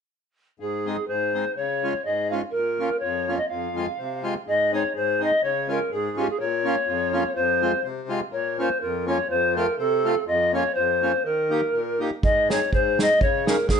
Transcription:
0.60 G#2 G#4
0.86 G#3 C4 D#4
1.08 G#2 C5
1.34 G#3 C4 D#4
1.56 C#3 C#5
1.83 G#3 C#4 F4
2.05 G#2 D#5
2.30 G#3 C#4 F4 F5
2.51 A#2 A#4
2.79 A#3 C#4 F4
2.99 F2 C#5
3.28 A#3 C#4 F4
3.37 D#5
3.48 F2 F5
3.76 G#3 C4 F4
3.99 C3
4.23 G#3 C4 F4
4.47 G#2 D#5
4.73 G#3 C4 D#4 C#5
4.95 G#2 C5
5.20 G#3 C4 D#4 D#5
5.43 C#3 C#5
5.68 G#3 C#4 F4 A#4
5.91 G#2 G#4
6.17 G#3 C#4 F4 G4
6.30 G#4
6.40 A#2 C#5
6.65 A#3 C#4 F4
6.87 F2
7.13 A#3 C#4 F4
7.35 F2 C5
7.62 G#3 C4 F4
7.84 C3
8.09 G#3 C4 F4
8.32 A#2 C#5
8.59 A#3 C#4 F4 C5
8.81 F2 A#4
9.07 A#3 C#4 F4 C#5
9.29 F2 C5
9.56 A3 C4 F4 A#4
9.78 C3 A4
10.05 A3 C4 F4
10.27 F2 D#5
10.54 A#3 C#4 F4 C#5
10.75 F2 C5
11.02 A#3 C#4 F4
11.24 D#3 A#4
11.50 A#3 D#4 G4
11.73 A#2
12.00 A#3 D#4 G4
12.23 G#2 D#5, kick
12.50 C4 D#4 G#4 C#5, snare
12.72 G#2 C5, kick
12.99 C4 D#4 G#4 D#5, snare
13.21 C#3 C#5, kick
13.46 C#4 D#4 G#4 A#4, snare
13.68 G#2 G#4, kick, snare

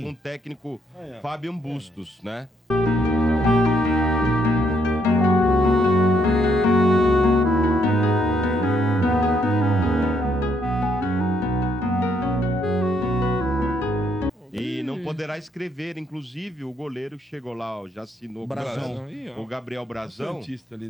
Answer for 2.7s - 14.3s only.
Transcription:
Already playing: A#1 D#3 A#3 G4
2.85 A#3 D#4
3.05 D#2 G4
3.44 A#1 A#3 G4 G5
3.65 D#4 G4
3.85 D#2 A#3
4.25 A#1 G4
4.45 A#3
4.66 D#2
4.85 G4
5.05 F#2 G#3 A#3 F#4 D#5
5.21 F#4 F#5
5.45 C#2
5.64 A#3
5.84 F#2 F#4
6.24 C#2 A#3 G#4
6.44 F#4
6.64 F#2 A#3 F#4
7.04 C#2 F#4
7.23 A#3
7.44 D#2 E4
7.63 F#4
7.83 G#2 B3 D#4 B4
8.03 G#4
8.24 D#2
8.43 B3
8.63 G#2 C#4 G#4
9.02 D#2 B3
9.22 G#4
9.43 G#2 B3 D#4
9.62 C#4
9.82 D#2 G#4
10.02 B3
10.22 C#2 B3
10.42 G#4
10.61 B1 B3
10.82 B3 G#5
11.01 F#2 C#4 F#4
11.21 D#4
11.42 B1 B3
11.62 F#4
11.81 F#2 A#3 B3
12.02 A#4
12.22 B1 C#4
12.42 F#4
12.62 F#2 G#4
12.82 F#4
13.02 B1 B3
13.22 B4
13.41 C#2 E4
13.62 B3
13.81 G#1 D#4 G#4
14.22 C#2 C#4

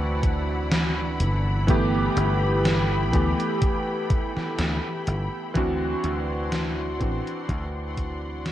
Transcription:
Already playing: D2 E3 C4 D4 E4 F#4 D5 F#5 B5
0.23 kick, closed hi-hat
0.72 snare, closed hi-hat
1.20 G1, closed hi-hat
1.67 E3 A3 B3 G4 A4 G5, kick, closed hi-hat
2.17 G1, closed hi-hat
2.65 snare, closed hi-hat
3.12 D2 E3 A3 B3 G4, kick, closed hi-hat
3.40 closed hi-hat
3.62 kick, closed hi-hat
4.10 kick, closed hi-hat
4.37 muted slap bass stroke, snare
4.59 D2, snare, closed hi-hat
5.07 G1, closed hi-hat
5.54 D2 E3 C4 D4 F#4 D5 F#5 C6, kick, closed hi-hat
6.04 D2, closed hi-hat
6.52 snare, closed hi-hat
6.99 A1 E3 C4 D4 F#4, kick, closed hi-hat
7.27 closed hi-hat
7.49 D2, kick, closed hi-hat
7.97 kick, closed hi-hat
8.46 snare, closed hi-hat

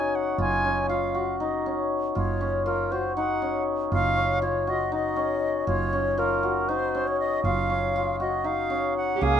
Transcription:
Already playing: F#1 C#4 D#4 F#4 G#5
0.15 F#5
0.38 F#1 F4 G#5
0.65 C#4
0.89 F4 F5
1.15 F#4
1.40 D#4 D#5
1.66 C#4
2.15 F#1 F4 C#5
2.41 C#4
2.66 F4 A#4
2.92 F#4 C5
3.16 D#4 F#5
3.42 C#4
3.92 F#1 F4 F5
4.17 C#4
4.42 F4 C#5
4.67 F#4 D#5
4.92 D#4 D#5
5.16 C#4
5.67 F#1 F4 C#5
5.93 C#4
6.18 F4 A#4
6.43 F#4
6.69 D#4 C5
6.95 C#4
7.07 C#5
7.20 D#5
7.44 F#1 F4 F5
7.70 C#4
7.96 F4
8.20 F#4 D#5
8.44 D#4 F5
8.70 C#4
8.97 F#5
9.16 G4
9.21 C#2 A#3 G#4 F5

